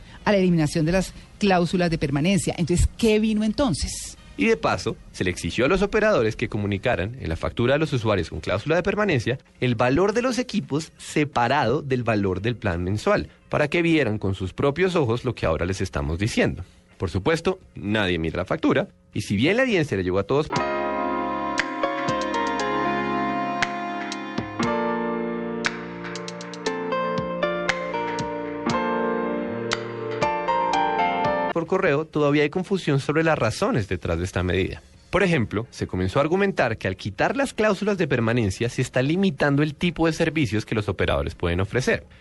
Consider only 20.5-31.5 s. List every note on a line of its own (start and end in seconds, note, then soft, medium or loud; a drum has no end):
20.52 21.54 C#2 loud
20.52 24.57 C#3 medium
20.52 24.59 C#3 medium
20.52 24.58 C4 medium
20.52 24.59 C4 medium
20.52 24.59 D#4 medium
20.52 24.59 F4 medium
20.52 kick loud
20.52 closed hi-hat medium
20.58 24.60 F4 medium
20.58 24.61 D#5 medium
21.58 finger snap loud
21.58 closed hi-hat medium
21.83 22.08 F4 medium
21.83 22.08 C#5 medium
22.08 23.32 C#2 loud
22.08 22.33 D#4 medium
22.08 22.33 C5 medium
22.08 kick medium
22.08 closed hi-hat medium
22.21 closed hi-hat medium
22.34 22.59 C#4 medium
22.34 22.58 A#4 medium
22.34 closed hi-hat soft
22.47 closed hi-hat soft
22.60 22.84 C4 medium
22.60 22.84 G#4 medium
22.60 closed hi-hat medium
22.85 24.34 G#3 medium
22.85 24.34 F4 medium
23.62 finger snap loud
24.12 closed hi-hat medium
24.38 24.62 G#2 loud
24.38 kick medium
24.59 26.12 A#1 loud
24.59 28.64 A#2 medium
24.59 31.52 A#2 medium
24.59 31.52 D3 medium
24.59 28.66 F3 medium
24.59 28.65 A#3 medium
24.59 kick loud
24.59 closed hi-hat medium
24.65 28.67 A4 medium
24.65 28.68 D5 medium
25.65 finger snap loud
25.65 closed hi-hat medium
26.15 closed hi-hat medium
26.28 closed hi-hat medium
26.41 closed hi-hat soft
26.54 closed hi-hat soft
26.66 26.91 C4 medium
26.66 26.91 A4 medium
26.66 closed hi-hat medium
26.92 27.40 C5 medium
27.18 28.15 A#1 loud
27.18 kick medium
27.43 27.67 F4 medium
27.43 27.67 D5 medium
27.68 27.92 C5 medium
27.68 finger snap loud
27.94 29.42 D4 medium
27.94 29.42 A#4 medium
28.19 28.68 A#1 medium
28.19 kick medium
28.19 closed hi-hat medium
28.66 29.48 A#1 loud
28.66 31.52 A#2 medium
28.66 31.52 G3 medium
28.66 31.52 A#3 medium
28.66 kick loud
28.66 closed hi-hat medium
28.71 31.52 A4 medium
28.71 31.52 C5 medium
29.46 30.19 A#2 medium
29.72 finger snap loud
29.72 closed hi-hat medium
30.22 31.20 A#1 loud
30.22 30.47 F4 medium
30.22 30.47 D5 medium
30.22 30.46 A5 medium
30.22 kick medium
30.22 closed hi-hat medium
30.48 30.72 C5 medium
30.48 30.71 A#5 medium
30.73 30.98 D4 medium
30.73 30.97 A#4 medium
30.73 30.97 G5 medium
30.73 closed hi-hat medium
30.99 31.47 C4 medium
30.99 31.47 A4 medium
30.99 31.22 F5 medium
31.24 31.52 A#1 loud
31.24 31.52 D5 medium
31.24 kick medium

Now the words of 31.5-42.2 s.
por correo, todavía hay confusión sobre las razones detrás de esta medida. Por ejemplo, se comenzó a argumentar que al quitar las cláusulas de permanencia se está limitando el tipo de servicios que los operadores pueden ofrecer.